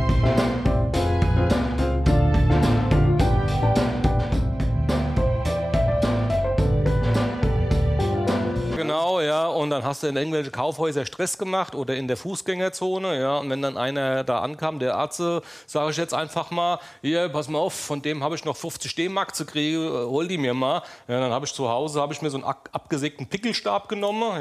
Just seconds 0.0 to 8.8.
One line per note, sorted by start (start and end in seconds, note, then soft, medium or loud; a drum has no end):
0.00 0.18 C2 loud
0.00 0.65 G3 medium
0.00 0.22 C4 medium
0.00 0.65 E4 medium
0.00 0.65 C5 medium
0.00 0.65 C6 loud
0.09 kick medium
0.09 closed hi-hat medium
0.23 0.60 B1 medium
0.23 0.45 C4 medium
0.23 0.45 E4 medium
0.23 0.46 G4 medium
0.23 0.45 C5 medium
0.23 0.46 E5 medium
0.23 snare soft
0.37 snare loud
0.37 closed hi-hat medium
0.37 tambourine loud
0.65 0.90 C2 medium
0.65 0.80 C4 medium
0.65 0.80 E4 medium
0.65 0.80 G4 medium
0.65 0.80 C5 medium
0.65 0.80 D5 loud
0.65 kick medium
0.65 closed hi-hat medium
0.93 1.18 F1 loud
0.93 1.76 G#3 medium
0.93 1.16 C4 medium
0.93 1.16 F4 medium
0.93 1.77 F4 medium
0.93 1.16 G#4 medium
0.93 1.77 G#4 medium
0.93 1.77 B4 medium
0.93 1.16 C5 medium
0.93 1.16 F5 medium
0.93 1.77 G#5 loud
0.93 closed hi-hat loud
0.93 tambourine medium
1.21 1.47 F2 loud
1.21 kick loud
1.21 closed hi-hat medium
1.36 1.58 C4 medium
1.36 1.58 F4 medium
1.36 1.58 G#4 medium
1.36 1.58 C5 medium
1.36 1.59 F5 loud
1.50 1.75 C2 medium
1.50 snare loud
1.50 closed hi-hat loud
1.50 tambourine medium
1.78 2.03 C#2 loud
1.78 1.93 C4 medium
1.78 1.93 F4 medium
1.78 1.93 G#4 medium
1.78 1.94 C5 medium
1.78 1.93 F5 loud
1.78 closed hi-hat medium
2.06 2.43 D2 loud
2.06 2.88 D3 medium
2.06 2.89 F3 medium
2.06 2.89 D4 medium
2.06 2.29 D4 medium
2.06 2.29 F4 medium
2.06 2.89 A4 medium
2.06 2.29 A4 medium
2.06 2.29 D5 medium
2.06 2.29 F5 medium
2.06 2.89 A5 medium
2.06 kick loud
2.06 closed hi-hat medium
2.06 tambourine medium
2.34 kick medium
2.34 closed hi-hat medium
2.49 2.62 D2 medium
2.49 2.71 D4 medium
2.49 2.71 F4 medium
2.49 2.71 A4 medium
2.49 2.71 D5 medium
2.49 2.71 F5 loud
2.49 snare soft
2.63 2.87 A1 medium
2.63 snare loud
2.63 closed hi-hat medium
2.63 tambourine loud
2.77 2.91 C4 medium
2.77 2.91 A4 medium
2.91 3.16 D3 medium
2.91 3.05 B3 medium
2.91 3.06 D4 medium
2.91 3.06 F4 medium
2.91 3.05 G4 medium
2.91 3.06 A4 medium
2.91 3.07 D5 medium
2.91 3.07 F5 loud
2.91 kick loud
2.91 closed hi-hat medium
3.05 3.19 A3 medium
3.05 3.19 F4 medium
3.19 3.56 G1 loud
3.19 4.01 G2 medium
3.19 4.02 D3 medium
3.19 3.33 F3 medium
3.19 4.02 B3 medium
3.19 3.33 D4 medium
3.19 3.42 D4 medium
3.19 4.02 G4 medium
3.19 3.42 G4 medium
3.19 3.42 B4 medium
3.19 3.42 D5 medium
3.19 4.02 G5 loud
3.19 3.42 G5 loud
3.19 kick loud
3.19 closed hi-hat loud
3.19 tambourine medium
3.34 4.15 D3 medium
3.34 4.14 B3 medium
3.48 closed hi-hat medium
3.61 3.74 A1 medium
3.61 3.84 D4 medium
3.61 3.84 G4 medium
3.61 3.84 B4 medium
3.61 3.84 D5 medium
3.61 3.84 A5 medium
3.75 4.00 B1 medium
3.75 snare loud
3.75 closed hi-hat loud
3.75 tambourine medium
4.04 4.28 B1 medium
4.04 4.19 D4 medium
4.04 4.19 G4 medium
4.04 4.19 B4 medium
4.04 4.19 D5 medium
4.04 4.20 G5 loud
4.04 kick loud
4.04 closed hi-hat medium
4.18 snare soft
4.32 4.69 C2 medium
4.32 5.13 E3 medium
4.32 5.14 G3 soft
4.32 5.14 C4 medium
4.32 6.54 E4 medium
4.32 6.54 C5 medium
4.32 6.55 G5 medium
4.32 kick loud
4.32 closed hi-hat medium
4.32 tambourine medium
4.60 kick medium
4.60 closed hi-hat medium
4.74 5.11 D2 medium
4.89 snare loud
4.89 closed hi-hat medium
4.89 tambourine loud
5.16 5.41 C2 medium
5.16 5.47 C5 medium
5.16 kick medium
5.16 closed hi-hat medium
5.45 5.82 E2 medium
5.45 5.75 D5 medium
5.45 closed hi-hat loud
5.45 tambourine medium
5.73 5.88 E5 loud
5.73 kick medium
5.73 closed hi-hat medium
5.88 6.00 C2 medium
5.88 6.27 D5 loud
6.02 6.26 A1 medium
6.02 snare loud
6.02 closed hi-hat loud
6.02 tambourine medium
6.30 6.55 F#1 medium
6.30 6.43 E5 medium
6.30 closed hi-hat medium
6.44 6.59 C5 medium
6.58 6.95 G1 loud
6.58 6.96 D3 medium
6.58 6.96 G3 soft
6.58 8.77 B3 medium
6.58 6.97 B3 medium
6.58 8.77 G4 medium
6.58 6.87 A4 medium
6.58 8.77 D5 medium
6.58 kick loud
6.58 closed hi-hat medium
6.58 tambourine medium
6.86 7.44 B4 medium
6.86 kick medium
6.86 closed hi-hat medium
7.01 7.25 A1 medium
7.01 snare soft
7.14 snare loud
7.14 closed hi-hat medium
7.14 tambourine loud
7.42 7.55 B1 medium
7.42 7.69 A4 medium
7.42 kick medium
7.42 closed hi-hat medium
7.57 7.69 E2 medium
7.70 7.96 D2 medium
7.70 7.97 A4 medium
7.70 kick loud
7.70 closed hi-hat loud
7.70 tambourine medium
7.99 8.48 G2 loud
7.99 8.13 F3 medium
7.99 8.13 D4 medium
7.99 8.25 G4 medium
7.99 closed hi-hat medium
8.14 8.27 A3 medium
8.14 8.27 F4 medium
8.27 8.42 G3 medium
8.27 8.41 E4 medium
8.27 8.77 B4 medium
8.27 snare loud
8.27 closed hi-hat loud
8.27 tambourine medium
8.42 8.77 F3 medium
8.42 8.77 D4 medium
8.55 8.77 B1 medium
8.55 open hi-hat medium
8.70 snare soft